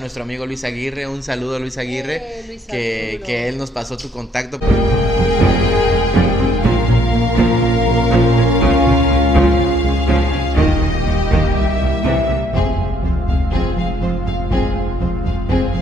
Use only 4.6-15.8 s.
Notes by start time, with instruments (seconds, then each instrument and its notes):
Already playing: french horn section A#4, analog synth pad G5
4.67 sub bass F1, double bass section F1, analog synth bass F2, cello section F2, viola section G3, analog synth pad G#3 C4 F5, french horn section G#3, violin section G#4 G5, taiko
4.92 double bass section F1, cello section F2, analog synth bass F2, viola section C4, taiko mid
5.16 double bass section F1, analog synth bass F2, cello section F2, viola section G#3
5.40 double bass section F1, analog synth bass F2, cello section F2, viola section G3, taiko
5.65 analog synth bass F2
5.90 double bass section F1, cello section F2, analog synth bass F2, viola section G#3
6.14 double bass section F1, analog synth bass F2, cello section F2, viola section G3
6.39 double bass section F1, cello section F2, analog synth bass F2, viola section C4
6.63 sub bass A#1, double bass section A#1, cello section A#2, analog synth bass A#2, viola section F3, analog synth pad A#3 C#4 F4, french horn section C#4 F4, violin section A#4 F5, taiko
6.88 double bass section A#1, analog synth bass A#2, cello section A#2, viola section C#4, taiko mid
7.13 double bass section A#1, analog synth bass A#2, cello section A#2, viola section A#3
7.37 double bass section A#1, analog synth bass A#2, cello section A#2, viola section F3, taiko
7.62 analog synth bass A#2
7.87 double bass section A#1, cello section A#2, analog synth bass A#2, viola section A#3
8.11 double bass section A#1, analog synth bass A#2, cello section A#2, viola section F3
8.36 double bass section A#1, cello section A#2, analog synth bass A#2, viola section C#4
8.60 analog synth bass C#2, sub bass C#2, double bass section C#2, cello section C#3, viola section F3, analog synth pad G#3, taiko
8.85 analog synth bass C#2, double bass section C#2, cello section C#3, viola section C#4, taiko mid
9.10 analog synth bass C#2, double bass section C#2, cello section C#3, viola section G#3
9.35 analog synth bass C#2, double bass section C#2, cello section C#3, viola section F3, taiko
9.59 analog synth bass C#2, violin section G#4
9.84 analog synth bass C#2, double bass section C#2, cello section C#3, viola section G#3
10.08 analog synth bass C#2, double bass section C#2, cello section C#3, viola section F3
10.33 analog synth bass C#2, double bass section C#2, cello section C#3, viola section C#4
10.57 sub bass D#1, analog synth bass D#2, double bass section D#2, cello section D#3, viola section D#3, analog synth pad G3 A#3 G4 D#5, french horn section A#3 G4, violin section G4 D#5, taiko
10.81 analog synth bass D#2, double bass section D#2, cello section D#3, viola section A#3, taiko mid
11.06 analog synth bass D#2, double bass section D#2, cello section D#3, viola section G3
11.30 analog synth bass D#2, double bass section D#2, cello section D#3, viola section D#3, taiko
11.55 analog synth bass C2, sub bass C2, french horn section E4, violin section E5, analog synth pad E5
11.79 analog synth bass C2, double bass section C2, cello section C3, viola section G3
12.04 analog synth bass C2, double bass section C2, cello section C3, viola section E3
12.29 analog synth bass C2, double bass section C2, cello section C3, viola section A#3
12.53 sub bass F1, double bass section F1, analog synth bass F2, cello section F2, french horn section G#3 C4, analog synth pad G#3 C4 F4 F5, violin section C4 G#4, viola section C4, taiko
12.78 analog synth bass F2
13.03 double bass section F1, cello section F2, analog synth bass F3, viola section C4, violin section F4 C5, taiko low
13.27 double bass section F1, analog synth bass F2, cello section F2, viola section C4, violin section G#4 F5, taiko low
13.51 double bass section F1, analog synth bass F2, cello section F2, french horn section G#3 C4, viola section C4, violin section C4 G#4, taiko
13.76 double bass section F1, cello section F2, analog synth bass F3, viola section C4, violin section G#4 F5
14.01 double bass section F1, cello section F2, analog synth bass F3, viola section C4, violin section F4 C5
14.26 double bass section F1, cello section F2, analog synth bass F2, viola section C4, violin section G#4 F5
14.50 double bass section F1, analog synth bass F2, cello section F2, french horn section G#3 C4, violin section C4 G#4, viola section C4, taiko
14.75 analog synth bass F2
15.00 double bass section F1, cello section F2, analog synth bass F3, viola section C4, violin section F4 C5, taiko low
15.24 double bass section F1, cello section F2, analog synth bass F2, viola section C4, violin section G#4 F5, taiko low
15.49 double bass section F1, analog synth bass F2, cello section F2, french horn section G#3 C4, viola section C4, violin section C4 G#4, taiko
15.73 double bass section F1, cello section F2, analog synth bass F3, viola section C4, violin section G#4 F5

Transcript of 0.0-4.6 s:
nuestro amigo Luis Aguirre, un saludo a Luis Aguirre, Eh, Luis que, que él nos pasó tu contacto